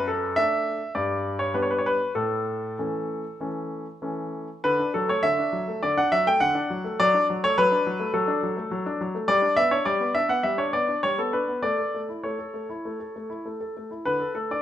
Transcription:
grand piano
Already playing: F#2
0.08 A4
0.36 A3 D4 E5
0.95 G2 D5
1.39 C#5
1.54 G3 B3 D4 B4
1.62 C#5
1.70 B4
1.78 C#5
1.86 B4
2.15 A2 A4
2.78 E3 A3 C#4
3.40 E3 A3 C#4
4.02 E3 A3 C#4
4.64 D3 B4
4.80 D4
4.94 F#3 A4
5.09 A3 C#5
5.23 D3 E5
5.39 D4
5.53 F#3
5.68 A3
5.83 D3 D5
5.97 D4 F#5
6.12 F#3 E5
6.27 A3 G5
6.40 D3 F#5
6.55 D4
6.70 F#3
6.84 A3
7.00 F#3 D5
7.14 D4
7.30 F#3
7.44 A3 C#5
7.58 F#3 B4
7.72 D4
7.86 F#3
7.99 A3
8.14 F#3 A4
8.28 D4
8.43 F#3
8.57 A3
8.71 F#3
8.86 D4
9.01 F#3
9.15 A3
9.28 G3 D5
9.42 D4
9.56 B3 E5
9.71 D4 C#5
9.85 G3 D5
10.00 B3
10.15 D4 E5
10.29 B3 F#5
10.43 G3 E5
10.58 D4 C#5
10.73 B3 D5
10.88 D4
11.03 G3 C#5
11.18 B3 A4
11.33 D4 B4
11.48 B3
11.62 A3 D5
11.78 A4
11.94 A3
12.09 E4
12.23 A3 C#5
12.39 A4
12.54 A3
12.70 E4
12.85 A3
13.00 A4
13.16 A3
13.30 E4
13.45 A3
13.61 A4
13.77 A3
13.91 E4
14.05 D3 B4
14.20 A4
14.35 A3 A4
14.51 D4 D5

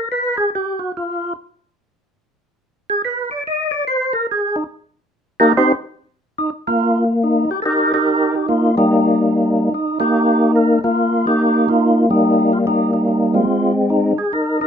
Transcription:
tonewheel organ
0.12 B4
0.37 G#4
0.55 G4
0.79 F#4
0.97 F4
2.90 G#4
3.05 B4
3.31 D5
3.47 D#5
3.71 D5
3.88 C5
4.13 A#4
4.31 G#4
4.56 D#4
5.40 A#3 D#4 G4 A#4
5.57 C4 D#4 G4 C5
6.38 D#4
6.67 A#3 F4
7.24 D#4
7.51 G4
7.62 D#4 G4 A4 A#4
7.94 D#4 G4 A#4
8.35 G4
8.48 A#3 F4
8.77 G3 A#3 D#4
9.74 D#4
10.00 A#3 D#4 G4
10.56 A#4
10.84 A#3 F4
11.27 A#3 D#4 G4
11.68 A#3 F4
12.10 G3 A#3 D#4
12.53 F4
12.67 G3 A#3 D#4
12.93 D#4
13.08 D#4
13.34 G#3 C4 F4
13.90 D#4
14.18 G#4
14.33 D#4 A#4
14.61 D#4 A#4

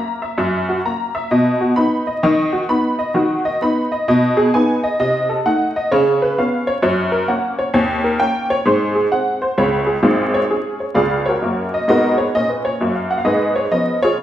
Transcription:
honky-tonk piano
Already playing: A#3 A#5
0.22 E5
0.38 F#2 E5
0.69 F#4
0.86 A#3 A#5
1.15 E5
1.31 B2 D#5
1.61 F#4
1.76 B3 D#4 B5
2.07 D#5
2.23 D#3 D#5
2.53 F#4
2.69 B3 D#4 B5
2.99 D#5
3.14 D#3 F#4
3.45 D#5
3.62 B3 D#4 B5
3.92 D#5
4.08 B2 D#5
4.37 G#4
4.54 B3 D#4 G#5
4.84 D#5
4.99 C3 D#5
5.29 A4
5.46 A3 D#4 F#5
5.76 D#5
5.92 C#3 C#5
6.22 B4
6.38 B3 C#4 F5
6.67 C#5
6.82 F#2 C#5
7.12 A#4
7.28 A#3 C#4 F#5
7.59 C#5
7.74 D#2 C#5
8.04 A#4
8.20 A#3 C#4 G5
8.50 C#5
8.66 G#2 C5
8.95 G#4
9.12 G#3 C4 F#5
9.42 C5
9.58 C#2 C#3 C#5
9.86 G#4
10.03 G#1 G#2 F5
10.34 C#5
10.50 G#3 C#4 G#4
10.80 C#5
10.95 C#2 C#3 F4 G#4 D5 F5
11.26 F#4 A#4 C#5
11.42 F#2 A#3
11.74 D#5
11.88 G#2 B3 F#4 A#4 D#5
12.18 C#5
12.35 A#2 C#4 D#5
12.49 B4
12.65 C#5
12.81 F#2 A#3
12.95 F5
13.11 F#5
13.18 F5
13.25 G#2 G#4 B4 D#5
13.56 C#5
13.71 F3 B3 C#4 D#5
14.02 F4 G#4 C#5
14.18 C#3

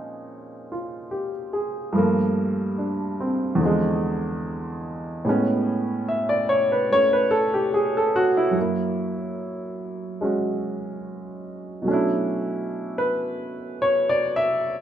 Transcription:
upright piano
Already playing: A#2 F3 G#3 C4 C#4 D#4
0.72 F4
1.11 G4
1.53 G#4
1.93 G2 F3 A3
1.98 A#3
2.78 D4
3.20 C4
3.55 E2 D3
3.62 F3 G#3
5.25 A2 G#3 B3
5.29 C#4
6.08 E5
6.29 D5
6.49 C#5
6.72 B4
6.90 A3 C#4 C#5
7.13 B4
7.31 A4
7.54 G4
7.74 G#4
7.97 A4
8.16 F#4
8.37 E4
8.51 F#2 F#3
8.59 A#3 E4
10.21 G#3 C#4 F#4
11.82 B2 F#3
11.87 A3 C#4
11.91 D4 E4
12.98 B4
13.82 C#5
14.09 D5
14.36 E5

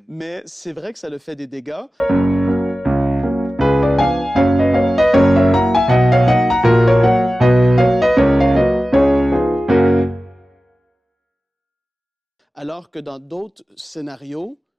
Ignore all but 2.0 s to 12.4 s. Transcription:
grand piano
Already playing: A#4 C#5
2.09 F#1 F#2
2.47 F#3 A#3 C#4
2.85 C#2 C#3
3.23 F#3 A#3 C#4
3.59 C#2 C#3 G#4 B4
3.83 B4 D5
3.98 F3 B3 D4 F5 G#5
4.35 F#1 F#2 C#5 F5
4.59 B4 D#5
4.73 F#3 A#3 C#4 C#5 F5
4.98 B4 D#5
5.13 F#1 F#2 A#4 C#5
5.36 C#5 E5
5.52 F#3 A#3 E4 F#5 A#5
5.75 E5 G#5
5.88 B1 B2 D#5 F#5
6.12 C#5 F5
6.27 F#3 A#3 D#4 D#5 F#5
6.50 F#5 A#5
6.63 A#1 A#2 F#4 A#4
6.88 A#4 C#5
7.03 F#3 A#3 F#4 C#5 F#5
7.40 B1 B2 B4 D#5
7.78 F#3 A#3 F#4 C#5 F5
8.02 B4 D#5
8.17 C#2 C#3 A#4 C#5
8.41 C#5 F5
8.55 F#3 A#3 F#4 B4 D#5
8.92 C#2 C#3 G#4 C#5
9.31 F3 B3 D#4 F4 G#4
9.68 F#2 C#3 A#3 C#4 F#4 A#4

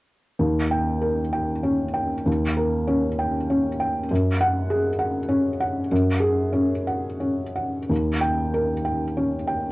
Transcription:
felt piano
0.39 D#2
0.71 G5
1.01 A#4
1.33 G5
1.63 C#4
1.94 G5
2.26 D#2
2.57 A#4
2.88 C#4
3.19 G5
3.50 C#4
3.80 G5
4.11 F#2
4.41 F#5
4.70 G#4
4.99 F#5
5.29 C#4
5.60 F#5
5.92 F#2
6.20 G#4
6.53 C#4
6.87 F#5
7.20 C#4
7.56 F#5
7.89 D#2
8.21 G5
8.54 A#4
8.85 G5
9.17 C#4
9.47 G5

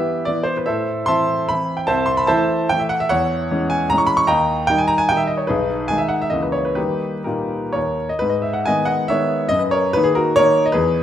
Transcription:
grand piano
Already playing: E3 B3 E4 G4 B4 E5
0.25 E3 B3 E4 D5
0.44 C5
0.57 B4
0.66 A2 A4 C5 E5
1.06 E3 C4 E4 E5 A5 C6
1.49 E3 C4 E4 B5
1.77 G5
1.87 C2 C5 E5 A5
2.06 C6
2.17 B5
2.27 E3 A3 E4 C5 E5 A5
2.69 E3 A3 E4 G5
2.79 E5
2.89 F#5
3.00 E5
3.09 E2 C#5 F#5
3.51 E3 G#3 C#4
3.70 G#5
3.90 E3 G#3 C#4 A#5
3.98 C#6
4.07 B5
4.17 C#6
4.27 D#2 D#5 G5 A#5
4.67 D#3 G3 D#4 G5
4.78 G#5
4.88 A#5
4.98 G#5
5.09 D#3 G3 D#4 G5
5.17 E5
5.27 D#5
5.37 C#5
5.47 B1 D#4 G#4 B4
5.88 D#3 G#3 D#4 G#5
5.98 E5
6.09 F#5
6.22 E5
6.30 C#2 E3 A#3 D#5
6.42 B4
6.52 C#5
6.65 B4
6.75 D#3 G3 A#3 D#4 G4 B4
7.24 A#2 D#4 G4 A#4
7.73 D#2 A#4 C#5
8.09 D#5
8.19 G#2 B4
8.30 D#5
8.42 E5
8.53 F#5
8.65 D#3 G#3 B3 D#5 G#5
8.85 D#5 F#5
9.08 D#3 G#3 B3 C#5 E5
9.49 F#2 D#5
9.59 B4
9.71 A#4 C#5
9.93 D#3 A#3 D#4 B4
10.04 G#4
10.15 F#4 A#4
10.36 D#3 A#3 D#4 A#4 C#5
10.66 D#5
10.72 E2 G#4 B4

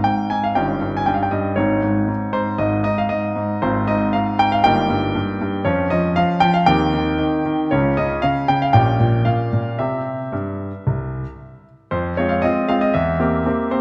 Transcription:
grand piano
Already playing: C4 D#4
0.04 G#2 G5
0.30 G#2 G#5
0.44 F5
0.55 G1 G2 C#4 D#4 G5
0.81 G2
0.97 G#5
1.06 G2 G5
1.14 F5
1.23 G5
1.31 G2 D#5
1.56 G#1 G#2 C4 D#4 C#5
1.83 G#2
2.08 G#2
2.33 G#2 C5
2.58 G#1 G#2 D#5
2.84 G#2 D#5
2.98 F5
3.09 G#2 D#5
3.36 G#2
3.62 G#1 G#2 C4 F4 C5
3.87 G#2 D#5
4.13 G#2 F5
4.39 G#2 G5
4.52 F5
4.64 G1 G2 A#3 D#4 G5
4.90 G2
5.15 G2
5.41 G2
5.65 F2 F3 C#4 F4 C#5
5.90 F3 D#5
6.16 F3 F5
6.40 F3 G5
6.54 F5
6.66 D#2 D#3 C4 G4 G5
6.94 D#3
7.19 D#3
7.46 D#3
7.71 C#2 C#3 C#4 F4 C#5
7.97 C#3 D#5
8.22 C#3 F5
8.48 C#3 G5
8.62 F5
8.73 A#1 A#2 C#4 G4 G5
9.00 A#2
9.25 A#2 F5
9.53 A#2
9.79 C3 C4 G4 E5
10.32 G2
10.87 C2
11.91 F2 C5
12.17 G#3 C4 F4 C#5
12.29 F5
12.42 G#3 C4 F4 D#5
12.68 G#3 C4 F4 F5
12.81 D#5
12.94 E2 E5
13.19 A#3 C4 G4
13.46 A#3 C4 G4
13.71 A#3 C4 G4 C5

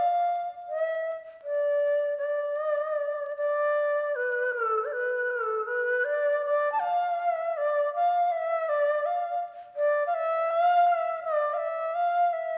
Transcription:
shakuhachi
Already playing: F5
0.69 E5
1.43 D5
2.18 D5
3.37 D5
4.16 B4
4.52 A4
4.85 D5
4.93 B4
5.31 A4
5.67 B4
6.04 D5
6.45 D5
6.72 A5
6.81 F5
7.19 E5
7.57 D5
7.95 F5
8.32 E5
8.69 D5
9.06 F5
9.76 D5
10.07 F5
10.14 E5
10.51 F5
10.87 E5
11.24 D5
11.54 E5 F5
11.95 F5
12.33 E5

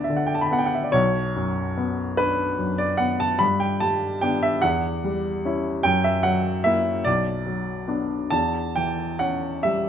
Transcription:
grand piano
Already playing: D2 D3 B3 D4 D5 E5 F#5 G5
0.04 E5
0.10 D3
0.17 F#5
0.27 G5
0.35 A5
0.41 B5
0.47 A5
0.51 B3 F#5
0.59 G5
0.66 F#5
0.75 E5
0.83 D5
0.92 B1 C#5
1.36 F#2
1.78 B3
2.17 D4 B4
2.59 F#2
2.78 D5
2.97 B3 F#5
3.20 A5
3.39 G2 B5
3.60 G5
3.80 G3 A5
4.21 B3 D4 G5
4.43 E5
4.62 E2 F#5
5.04 G3
5.45 C#4 E4
5.83 F#2 G5
6.04 E5
6.23 F#3 F#5
6.64 A#3 E4 E5
7.04 B1 D5
7.46 F#3
7.88 B3 D4
8.30 E2 A5
8.76 E3 G5
9.19 C#4 F#5
9.63 G3 E5

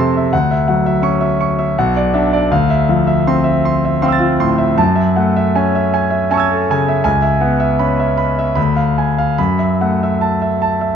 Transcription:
grand piano
Already playing: F2 A3 C4 A4 E5 F5 A5 E6 A6
0.00 C3 C6
0.17 E5
0.33 D2 F#5
0.51 E5
0.68 F#3 F#5
0.86 E5
1.02 C#4 C#6
1.21 E5
1.40 C#6
1.59 E5
1.78 B1 F#5
1.96 D5
2.14 D4 E5
2.33 D5
2.51 D2 F5
2.70 E5
2.89 F3 F5
3.07 E5
3.27 C4 C6
3.44 E5
3.65 C6
3.85 E5
4.02 C4 F5 C6
4.08 E6
4.12 A6
4.19 F4
4.40 A2 C6
4.58 E5
4.78 F#2 A5
4.96 E5
5.16 A3 F#5
5.36 E5
5.55 C#4 G#5
5.75 E5
5.94 G#5
6.10 E5
6.30 C#4 G#5 A5 C#6
6.37 E6 G#6
6.51 A4
6.70 C#3 G#5
6.88 E5
7.04 C#2 G#5
7.22 E5
7.41 B3 F#5
7.60 E5
7.79 C#4 B5
8.00 E5
8.18 B5
8.39 E5
8.55 D2 B5
8.76 F5
8.98 G#5
9.18 F5
9.38 F#2 B5
9.59 E5
9.81 A3 F#5
10.03 E5
10.21 A5
10.42 E5
10.62 A5
10.81 E5

